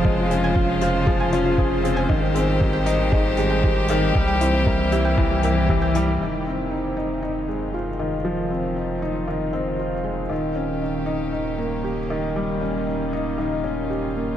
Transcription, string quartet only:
0.00 2.06 C#3 medium
0.00 2.06 F3 medium
0.00 4.11 G#3 medium
0.00 2.06 F4 medium
0.00 6.16 C5 medium
2.09 4.13 D#3 medium
2.09 6.16 G3 medium
2.09 6.16 G4 loud
4.15 6.19 E3 medium
4.15 6.18 A#3 medium
6.20 14.37 D#3 medium
6.20 10.27 F3 medium
6.20 10.27 G#3 medium
6.20 10.27 C4 medium
6.20 10.27 F4 medium
10.30 14.37 G3 medium
10.30 14.37 A#3 medium
10.30 14.37 C#4 medium
10.30 12.34 G4 medium
12.35 14.37 F4 medium

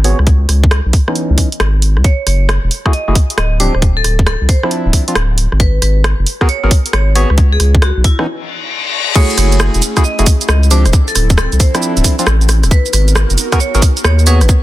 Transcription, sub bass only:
0.00 0.14 G#1 medium
0.19 0.46 C#2 medium
0.49 0.80 C#2 medium
0.86 0.92 B1 loud
1.30 1.36 C#2 medium
1.60 1.98 G#1 medium
1.97 2.03 C#2 medium
2.27 2.58 F#1 loud
2.64 2.69 E1 loud
3.08 3.14 F#1 medium
3.38 3.69 D1 medium
3.74 4.02 D1 medium
4.04 4.36 D1 loud
4.41 4.47 C2 loud
4.86 4.92 D1 loud
5.16 5.47 D1 medium
5.52 5.79 G#1 medium
5.82 6.14 G#1 loud
6.19 6.25 F#1 loud
6.63 6.69 G#1 medium
6.93 7.25 G#1 medium
7.30 7.57 C#2 loud
7.60 7.92 C#2 loud
7.97 8.03 B1 loud
9.38 9.69 F#1 loud
9.75 9.80 E1 loud
10.19 10.25 F#1 medium
10.49 10.87 C#2 medium
10.86 10.92 D1 medium
11.15 11.47 D1 loud
11.52 11.58 C2 loud
11.97 12.03 D1 loud
12.27 12.65 A1 medium
12.64 12.69 D1 medium
12.93 13.25 G#1 loud
13.30 13.36 F#1 loud
13.75 13.80 G#1 loud
14.04 14.43 D#2 medium
14.41 14.47 G#1 medium

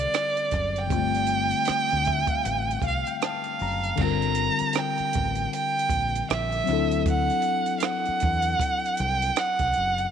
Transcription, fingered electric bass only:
0.53 0.92 F#1 medium
0.92 1.52 G1 medium
1.69 muted fingered electric bass stroke soft
1.93 2.23 D2 medium
2.46 2.76 A1 medium
2.83 3.02 C2 medium
3.61 3.91 F#1 medium
3.99 4.48 G1 loud
4.61 muted fingered electric bass stroke soft
5.00 muted fingered electric bass stroke soft
5.17 5.46 A1 medium
5.90 6.21 A#1 medium
6.30 6.60 A#1 medium
6.68 7.29 D2 medium
8.08 muted fingered electric bass stroke soft
8.24 8.53 E2 medium
9.00 9.30 C2 medium
9.61 9.72 C2 medium
9.77 10.11 F#1 medium

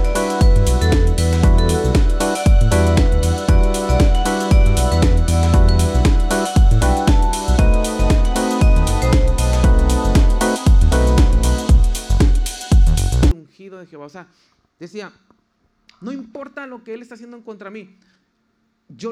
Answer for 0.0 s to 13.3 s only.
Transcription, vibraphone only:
0.04 0.28 D5 medium
0.41 0.65 B4 medium
0.81 1.05 A4 medium
1.18 1.42 B4 loud
1.58 1.82 A4 loud
2.35 2.59 D5 loud
2.72 2.89 D5 medium
2.97 3.30 B4 loud
3.49 3.73 D5 loud
3.89 4.03 D5 medium
4.15 4.38 F#5 medium
4.51 4.75 D5 loud
4.92 5.15 B4 loud
5.28 5.52 D5 loud
5.69 5.92 B4 medium
6.45 6.69 F#5 loud
6.82 6.99 G5 medium
7.08 7.40 A5 loud
7.59 7.83 D#5 loud
7.99 8.14 D#5 medium
8.25 8.48 F#5 medium
8.61 8.85 D#5 loud
9.02 9.25 C5 medium
9.38 9.62 D#5 loud

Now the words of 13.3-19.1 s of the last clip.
ungido de Jehová. O sea, decía, no importa lo que él está haciendo en contra mí, yo